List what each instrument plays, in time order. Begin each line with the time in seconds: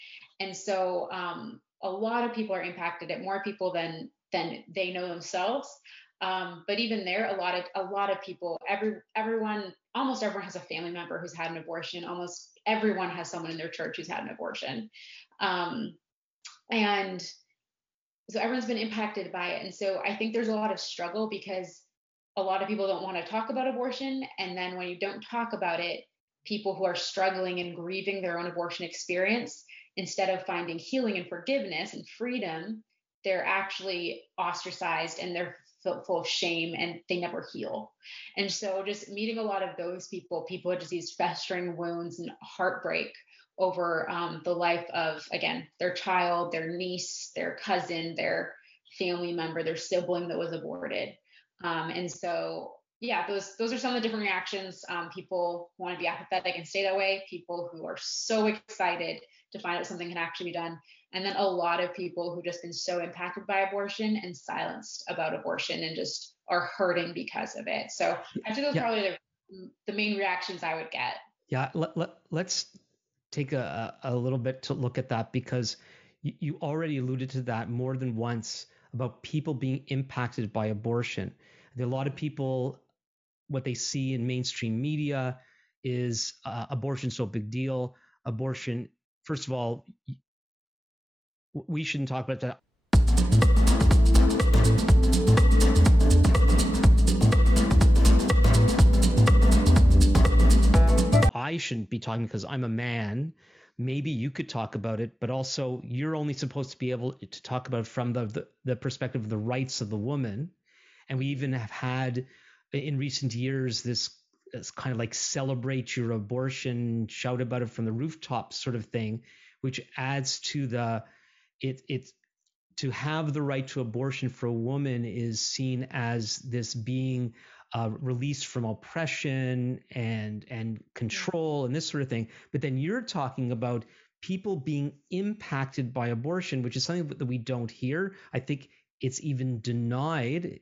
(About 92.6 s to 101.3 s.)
92.93 sub bass A1, analog synth pad G3 C4 E4 A4, kick, maracas
93.07 djembe tone, maracas
93.17 low conga, maracas
93.32 sub bass A2, high conga, djembe tone, maracas
93.42 kick, cross-stick, maracas
93.56 djembe tone, high conga, maracas
93.67 djembe slap, high conga, djembe bass, maracas
93.80 sub bass E2, kick, djembe tone, maracas
93.91 kick, maracas
94.05 djembe tone, maracas
94.14 sub bass A1, djembe slap, high conga, djembe bass, maracas
94.30 djembe tone, maracas
94.40 kick, cross-stick, maracas
94.54 sub bass A2, djembe slap, djembe tone, high conga, low conga, maracas
94.64 sub bass A2, maracas
94.78 high conga, djembe tone, maracas
94.88 sub bass A1, analog synth pad D4, kick, maracas
95.03 djembe tone, maracas
95.13 low conga, maracas
95.27 sub bass A2, high conga, djembe tone, maracas
95.37 kick, cross-stick, maracas
95.51 djembe tone, high conga, maracas
95.61 djembe slap, high conga, djembe bass, maracas
95.76 sub bass E2, djembe tone, maracas
95.85 kick, high conga, low conga, maracas
96.00 djembe tone, maracas
96.11 sub bass E2, maracas
96.24 kick, djembe slap, djembe tone, low conga, maracas
96.35 kick, cross-stick, maracas
96.48 djembe tone, low conga, maracas
96.59 high conga, djembe bass, maracas
96.74 djembe tone, maracas
96.83 sub bass A1, analog synth pad B3 E4 B4, kick, maracas
96.98 djembe tone, maracas
97.07 low conga, maracas
97.21 sub bass A2, djembe tone, high conga, maracas
97.32 kick, cross-stick, maracas
97.46 djembe tone, high conga, maracas
97.56 djembe slap, high conga, djembe bass, maracas
97.70 sub bass E2, kick, djembe tone, maracas
97.81 kick, maracas
97.95 djembe tone, maracas
98.05 sub bass A1, djembe slap, high conga, djembe bass, maracas
98.19 djembe tone, maracas
98.29 kick, cross-stick, maracas
98.44 sub bass A2, djembe slap, djembe tone, high conga, low conga, maracas
98.54 sub bass A2, maracas
98.68 high conga, djembe tone, maracas
98.79 sub bass A1, analog synth pad D4, kick, maracas
98.93 djembe tone, maracas
99.03 low conga, maracas
99.17 sub bass A2, djembe tone, high conga, maracas
99.27 kick, cross-stick, maracas
99.42 djembe tone, high conga, maracas
99.52 djembe slap, high conga, djembe bass, maracas
99.66 sub bass E2, djembe tone, maracas
99.76 kick, high conga, low conga, maracas
99.90 djembe tone, maracas
100.01 sub bass A1, maracas
100.15 sub bass A1, kick, djembe slap, djembe tone, low conga, maracas
100.25 kick, cross-stick, maracas
100.39 djembe tone, low conga, maracas
100.49 high conga, djembe bass, maracas
100.63 djembe tone, maracas
100.74 sub bass A1, nylon-string guitar E3, analog synth pad C4 E4 A4, kick, maracas
100.88 nylon-string guitar A3, djembe tone, maracas
100.98 low conga, maracas
101.12 sub bass A2, nylon-string guitar D4, flute E5, high conga, djembe tone, maracas
101.22 nylon-string guitar A3, flute G5, kick, cross-stick, maracas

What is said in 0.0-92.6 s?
And so um, a lot of people are impacted. It more people than than they know themselves. Um, but even there, a lot of a lot of people, every everyone, almost everyone has a family member who's had an abortion. Almost everyone has someone in their church who's had an abortion, um, and so everyone's been impacted by it. And so I think there's a lot of struggle because a lot of people don't want to talk about abortion, and then when you don't talk about it, people who are struggling and grieving their own abortion experience, instead of finding healing and forgiveness and freedom, they're actually ostracized and they're full of shame and they never heal. And so just meeting a lot of those people, people with just these festering wounds and heartbreak over um, the life of, again, their child, their niece, their cousin, their family member, their sibling that was aborted. Um, and so, yeah, those those are some of the different reactions. Um, people want to be apathetic and stay that way. People who are so excited to find out something can actually be done, and then a lot of people who just been so impacted by abortion and silenced about abortion and just are hurting because of it. So I think those yeah. are probably the, the main reactions I would get. Yeah, let, let, let's take a, a little bit to look at that because you, you already alluded to that more than once about people being impacted by abortion. There are a lot of people, what they see in mainstream media is uh, abortion so big deal. Abortion, first of all, we shouldn't talk about that.